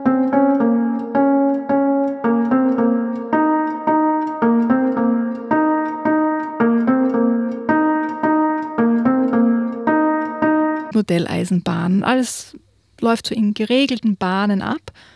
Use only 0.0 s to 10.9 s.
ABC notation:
X:1
M:4/4
L:1/8
Q:1/4=110
K:Ebdor
V:1 name="Felt piano"
C D B,2 D2 D2 | B, C B,2 E2 E2 | B, C B,2 E2 E2 | B, C B,2 E2 E2 |
B, C B,2 E2 E2 |]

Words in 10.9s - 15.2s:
Modelleisenbahn. Alles läuft so in geregelten Bahnen ab,